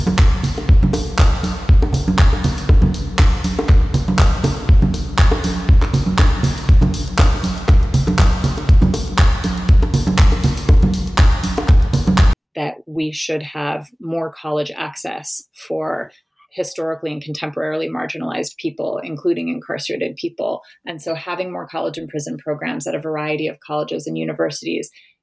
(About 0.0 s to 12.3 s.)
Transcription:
0.07 high bongo, high conga
0.19 kick, clap
0.43 open hi-hat, low conga
0.58 high bongo
0.69 kick
0.83 high conga, low conga
0.93 open hi-hat, high bongo
1.18 kick, clap
1.43 open hi-hat, high bongo, high conga
1.69 kick
1.82 high bongo
1.93 open hi-hat, low conga
2.08 high conga
2.19 kick, clap
2.33 high bongo
2.44 open hi-hat, low conga
2.58 open hi-hat
2.69 kick, high bongo
2.82 high conga, low conga
2.94 open hi-hat
3.19 kick, clap, high bongo
3.44 open hi-hat, high conga
3.59 high bongo
3.69 kick, clap
3.94 open hi-hat, low conga
4.08 high bongo, high conga
4.19 kick, clap
4.44 open hi-hat, high bongo, low conga
4.69 kick
4.82 high conga, low conga
4.94 open hi-hat, high bongo
5.18 kick, clap
5.31 high bongo
5.44 open hi-hat, high conga
5.69 kick
5.82 clap, high bongo
5.94 open hi-hat, low conga
6.06 high conga
6.18 kick, clap, high bongo
6.43 open hi-hat, low conga
6.58 open hi-hat
6.69 kick, closed hi-hat
6.81 closed hi-hat, high bongo, high conga, low conga
6.94 open hi-hat
7.08 closed hi-hat
7.18 kick, clap, closed hi-hat, high bongo
7.33 closed hi-hat
7.43 open hi-hat, high conga
7.58 closed hi-hat
7.68 kick, clap, closed hi-hat, high bongo
7.83 closed hi-hat
7.94 open hi-hat, low conga
8.07 closed hi-hat, high bongo, high conga
8.19 kick, clap, closed hi-hat
8.33 closed hi-hat
8.44 open hi-hat, low conga
8.57 closed hi-hat, high bongo
8.69 kick, closed hi-hat
8.82 closed hi-hat, high conga, low conga
8.94 open hi-hat, high bongo
9.08 closed hi-hat
9.18 kick, clap, closed hi-hat
9.33 closed hi-hat
9.44 open hi-hat, high bongo, high conga
9.58 closed hi-hat
9.69 kick, closed hi-hat
9.82 closed hi-hat, high bongo
9.94 open hi-hat, low conga
10.07 closed hi-hat, high conga
10.18 kick, clap, closed hi-hat
10.32 closed hi-hat, high bongo
10.44 open hi-hat, low conga
10.57 open hi-hat
10.69 kick, closed hi-hat, high bongo
10.82 closed hi-hat, high conga, low conga
10.94 open hi-hat
11.07 closed hi-hat
11.18 kick, clap, closed hi-hat, high bongo
11.32 closed hi-hat
11.43 open hi-hat, high conga
11.57 closed hi-hat, high bongo
11.68 kick, clap, closed hi-hat
11.82 closed hi-hat
11.93 open hi-hat, low conga
12.07 closed hi-hat, high bongo, high conga
12.18 kick, clap, closed hi-hat

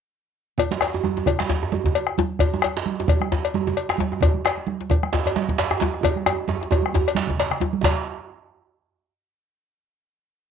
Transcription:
0.58 bombo rim, bombo low, cowbell, high conga, low conga, djembe bass
0.71 djembe slap, high conga
0.81 bombo rim, cowbell, djembe slap, high conga
0.94 high conga, djembe tone
1.04 bombo rim, djembe slap, high conga, djembe tone
1.17 djembe slap, djembe tone
1.26 bombo rim, bombo low, cowbell, djembe tone, low conga
1.39 bombo rim, djembe slap, high conga
1.49 bombo rim, djembe slap, djembe bass
1.63 djembe tone
1.72 high conga, djembe tone
1.84 bombo low, djembe slap, djembe tone, low conga
1.95 cowbell, high conga
2.07 bombo rim
2.18 djembe slap, high conga, djembe tone
2.39 bombo rim, bombo low, cowbell, high conga, djembe tone, low conga, djembe bass
2.53 high conga, djembe tone
2.62 bombo rim, cowbell, djembe slap, high conga
2.76 djembe slap, high conga
2.86 bombo rim, djembe slap, high conga
3.00 djembe slap, djembe tone
3.08 bombo rim, bombo low, cowbell, djembe tone, low conga
3.20 bombo rim, high conga
3.31 bombo rim, djembe slap, high conga, djembe bass
3.45 cowbell
3.54 high conga, djembe tone
3.67 djembe slap, djembe tone, low conga
3.77 cowbell
3.89 bombo rim, djembe slap
3.98 djembe slap, high conga, djembe tone
4.12 bombo rim, djembe tone
4.20 bombo rim, bombo low, cowbell, high conga, djembe tone, low conga, djembe bass
4.34 high conga
4.44 bombo rim, cowbell, djembe slap, high conga
4.57 high conga
4.67 bombo rim, djembe slap, high conga
4.81 djembe slap
4.90 bombo rim, bombo low, cowbell, djembe tone, low conga
5.03 bombo rim, high conga
5.13 bombo rim, djembe slap, high conga, djembe bass
5.26 cowbell, djembe tone
5.36 djembe slap, high conga
5.49 bombo low, djembe slap, low conga
5.58 cowbell, djembe slap
5.71 bombo rim, djembe tone
5.80 djembe slap, high conga
5.82 djembe slap, djembe tone
5.94 bombo rim
6.03 bombo low, cowbell, djembe tone, low conga, djembe bass
6.16 bombo rim, high conga
6.26 bombo rim, cowbell, djembe tone
6.48 high conga, djembe tone
6.62 bombo rim, djembe slap
6.71 bombo low, cowbell, djembe tone
6.72 djembe tone
6.82 bombo rim, high conga
6.93 bombo rim, djembe slap, high conga, djembe tone, djembe bass
7.08 bombo rim, cowbell
7.15 djembe slap, high conga
7.27 bombo low, djembe slap, high conga, low conga
7.37 cowbell, djembe slap, low conga
7.51 bombo rim, low conga
7.60 bombo rim, djembe slap, high conga, djembe tone
7.73 djembe slap, high conga
7.83 bombo low, cowbell, djembe slap, low conga, djembe bass

